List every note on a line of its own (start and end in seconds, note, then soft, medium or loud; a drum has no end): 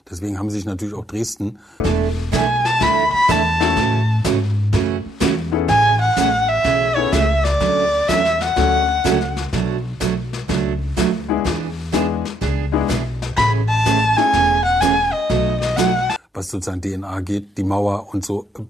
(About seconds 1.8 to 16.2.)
1.84 2.31 E1 medium
1.84 2.07 E3 medium
1.84 2.07 A3 medium
1.84 2.07 D4 medium
1.84 2.07 E4 medium
1.84 2.07 A4 medium
1.84 brush sweep medium
1.84 kick soft
1.84 snare soft
2.32 2.79 B1 medium
2.32 2.44 E3 medium
2.32 2.44 A3 medium
2.32 2.45 D4 medium
2.32 2.45 E4 medium
2.32 2.45 A4 medium
2.32 2.67 G#5 medium
2.32 kick soft
2.32 snare medium
2.32 hi-hat pedal soft
2.65 2.84 A5 loud
2.65 snare soft
2.80 3.10 D2 medium
2.80 3.03 E3 medium
2.80 3.03 A3 medium
2.80 3.03 D4 medium
2.80 3.03 E4 medium
2.80 3.03 A4 medium
2.80 3.12 B5 medium
2.80 brush sweep medium
2.80 kick soft
2.80 snare soft
3.13 3.33 B5 loud
3.13 muted upright bass stroke soft
3.28 3.75 E2 loud
3.28 3.40 E3 medium
3.28 3.40 A3 medium
3.28 3.41 D4 medium
3.28 3.41 E4 medium
3.28 3.41 A4 medium
3.28 4.10 A5 medium
3.28 kick soft
3.28 snare medium
3.28 hi-hat pedal medium
3.60 3.75 A3 medium
3.60 3.75 C#4 medium
3.60 3.75 E4 medium
3.60 3.75 F#4 medium
3.60 3.75 A4 medium
3.60 snare soft
3.76 4.23 A2 medium
3.76 3.99 C#3 medium
3.76 3.99 E3 medium
3.76 3.99 A3 medium
3.76 3.99 C#4 medium
3.76 4.00 F#4 medium
3.76 brush sweep medium
3.76 kick soft
3.76 snare soft
4.24 4.71 G#2 medium
4.24 4.36 C#3 medium
4.24 4.37 E3 medium
4.24 4.37 A3 medium
4.24 4.37 C#4 medium
4.24 4.37 F#4 medium
4.24 kick soft
4.24 snare medium
4.24 hi-hat pedal medium
4.73 5.02 F#2 medium
4.73 4.95 C#3 medium
4.73 4.95 E3 medium
4.73 4.96 A3 medium
4.73 4.96 C#4 medium
4.73 4.96 F#4 medium
4.73 brush sweep soft
4.73 kick soft
4.73 snare soft
5.05 muted upright bass stroke soft
5.20 5.67 E2 loud
5.20 5.32 C#3 medium
5.20 5.33 E3 medium
5.20 5.33 A3 medium
5.20 5.33 C#4 medium
5.20 5.33 F#4 medium
5.20 kick soft
5.20 snare medium
5.20 hi-hat pedal medium
5.52 5.66 B3 medium
5.52 5.67 C#4 medium
5.52 5.67 E4 medium
5.52 5.67 G#4 medium
5.52 5.67 A4 medium
5.68 6.07 A1 loud
5.68 5.91 C#3 medium
5.68 5.91 E3 medium
5.68 5.91 A3 medium
5.68 5.92 C#4 medium
5.68 5.92 G#4 medium
5.68 5.98 G#5 loud
5.68 brush sweep medium
5.68 kick soft
5.68 snare soft
6.01 6.50 F#5 medium
6.16 6.57 A1 medium
6.16 6.28 C#3 medium
6.16 6.29 E3 medium
6.16 6.29 A3 medium
6.16 6.29 C#4 medium
6.16 6.29 G#4 medium
6.16 kick soft
6.16 snare medium
6.16 hi-hat pedal medium
6.48 6.97 E5 loud
6.64 7.05 B1 medium
6.64 6.87 C#3 medium
6.64 6.87 E3 medium
6.64 6.87 A3 medium
6.64 6.88 C#4 medium
6.64 6.88 G#4 medium
6.64 brush sweep soft
6.64 kick soft
6.64 snare soft
6.96 7.11 B3 medium
6.96 7.11 C#4 medium
6.96 7.11 E4 medium
6.96 7.11 G#4 medium
6.96 7.11 A4 medium
6.96 7.14 C#5 medium
7.12 7.54 C#2 medium
7.12 7.24 C#3 medium
7.12 7.25 E3 medium
7.12 7.25 A3 medium
7.12 7.25 C#4 medium
7.12 7.25 G#4 medium
7.12 7.45 E5 medium
7.12 kick soft
7.12 snare medium
7.12 hi-hat pedal medium
7.43 8.09 D5 loud
7.43 snare soft
7.60 7.99 D2 medium
7.60 7.83 D3 medium
7.60 7.83 F#3 medium
7.60 7.83 A3 medium
7.60 7.84 C#4 medium
7.60 7.84 F#4 medium
7.60 brush sweep medium
7.60 kick soft
7.60 snare soft
8.08 8.50 E2 medium
8.08 8.21 D3 medium
8.08 8.21 F#3 medium
8.08 8.21 A3 medium
8.08 8.21 C#4 medium
8.08 8.21 F#4 medium
8.08 8.43 E5 loud
8.08 kick soft
8.08 snare medium
8.08 hi-hat pedal medium
8.25 snare soft
8.41 9.37 F#5 medium
8.41 snare soft
8.56 8.98 D2 medium
8.56 8.79 D3 medium
8.56 8.79 F#3 medium
8.56 8.85 A3 medium
8.56 8.80 A3 medium
8.56 8.85 C#4 soft
8.56 8.80 C#4 medium
8.56 8.86 D4 medium
8.56 8.86 F#4 medium
8.56 8.80 F#4 medium
8.56 8.86 A4 medium
8.56 brush sweep soft
8.56 kick soft
8.56 snare soft
9.04 9.46 C#2 medium
9.04 9.17 D3 medium
9.04 9.17 F#3 medium
9.04 9.17 A3 medium
9.04 9.17 C#4 medium
9.04 9.17 F#4 medium
9.04 kick soft
9.04 snare medium
9.04 hi-hat pedal medium
9.21 snare soft
9.37 snare soft
9.53 9.91 B1 loud
9.53 9.76 B2 medium
9.53 9.76 F#3 medium
9.53 9.76 A3 medium
9.53 9.76 D4 medium
9.53 9.76 F#4 medium
9.53 brush sweep medium
9.53 kick soft
9.53 snare soft
10.00 10.42 B1 medium
10.00 10.13 B2 medium
10.00 10.13 F#3 medium
10.00 10.13 A3 medium
10.00 10.13 D4 medium
10.00 10.13 F#4 medium
10.00 kick soft
10.00 snare medium
10.00 hi-hat pedal medium
10.33 snare soft
10.48 10.90 C#2 medium
10.48 10.71 B2 medium
10.48 10.72 F#3 medium
10.48 10.72 A3 medium
10.48 10.72 D4 medium
10.48 10.72 F#4 medium
10.48 brush sweep soft
10.48 kick soft
10.48 snare soft
10.97 11.38 D2 medium
10.97 11.09 B2 medium
10.97 11.09 F#3 medium
10.97 11.09 A3 medium
10.97 11.09 D4 medium
10.97 11.09 F#4 medium
10.97 kick soft
10.97 snare medium
10.97 hi-hat pedal medium
11.28 11.43 G#3 medium
11.28 11.43 B3 medium
11.28 11.44 D4 medium
11.28 11.44 E4 medium
11.28 11.44 G#4 medium
11.44 12.22 E2 medium
11.44 11.68 E3 medium
11.44 11.68 B3 medium
11.44 11.68 D4 medium
11.44 11.68 G#4 medium
11.44 brush sweep medium
11.44 kick soft
11.44 snare soft
11.92 12.05 E3 medium
11.92 12.22 G#3 medium
11.92 12.05 B3 medium
11.92 12.22 B3 medium
11.92 12.05 D4 medium
11.92 12.22 D4 medium
11.92 12.22 E4 medium
11.92 12.05 G#4 medium
11.92 12.23 G#4 medium
11.92 kick soft
11.92 snare medium
11.92 hi-hat pedal medium
12.25 snare soft
12.41 12.82 C#2 medium
12.41 12.64 E3 medium
12.41 12.64 B3 medium
12.41 12.64 D4 medium
12.41 12.64 G#4 medium
12.41 brush sweep soft
12.41 kick soft
12.41 snare soft
12.72 12.87 G#3 medium
12.72 12.87 B3 medium
12.72 12.87 D4 medium
12.72 12.88 E4 medium
12.72 12.88 G#4 medium
12.88 13.30 B1 medium
12.88 13.01 E3 medium
12.88 13.01 B3 medium
12.88 13.01 D4 medium
12.88 13.02 G#4 medium
12.88 kick soft
12.88 snare medium
12.88 hi-hat pedal medium
13.22 snare soft
13.37 14.14 A1 medium
13.37 13.60 C#3 medium
13.37 13.60 E3 medium
13.37 13.60 A3 medium
13.37 13.60 C#4 medium
13.37 13.60 G#4 medium
13.37 13.51 B5 medium
13.37 brush sweep medium
13.37 kick soft
13.37 snare soft
13.69 14.18 A5 loud
13.85 13.97 C#3 medium
13.85 13.98 E3 medium
13.85 13.98 A3 medium
13.85 13.98 C#4 medium
13.85 13.98 G#4 medium
13.85 kick soft
13.85 snare medium
13.85 hi-hat pedal medium
14.16 14.31 A3 medium
14.16 14.32 C#4 medium
14.16 14.32 E4 medium
14.16 14.32 G#4 medium
14.16 14.32 A4 medium
14.16 14.64 G#5 loud
14.16 snare soft
14.33 15.10 E1 medium
14.33 14.56 C#3 medium
14.33 14.56 E3 medium
14.33 14.56 A3 medium
14.33 14.56 C#4 medium
14.33 14.57 G#4 medium
14.33 brush sweep soft
14.33 kick soft
14.33 snare soft
14.65 14.82 F#5 medium
14.81 14.93 C#3 medium
14.81 14.93 E3 medium
14.81 14.94 A3 medium
14.81 14.94 C#4 medium
14.81 14.94 G#4 medium
14.81 15.14 G#5 medium
14.81 kick soft
14.81 snare medium
14.81 hi-hat pedal medium
15.12 15.60 D#5 medium
15.29 16.06 B1 medium
15.29 15.52 B2 medium
15.29 15.52 F#3 medium
15.29 15.52 A3 medium
15.29 15.52 D#4 medium
15.29 15.53 F#4 medium
15.29 brush sweep medium
15.29 kick soft
15.29 snare soft
15.61 15.78 D#5 medium
15.61 snare soft
15.76 15.89 B2 medium
15.76 15.89 F#3 medium
15.76 15.90 A3 medium
15.76 15.90 D#4 medium
15.76 15.90 F#4 medium
15.76 16.10 F#5 medium
15.76 kick soft
15.76 snare medium
15.76 hi-hat pedal medium
16.09 16.16 A5 medium
16.09 snare soft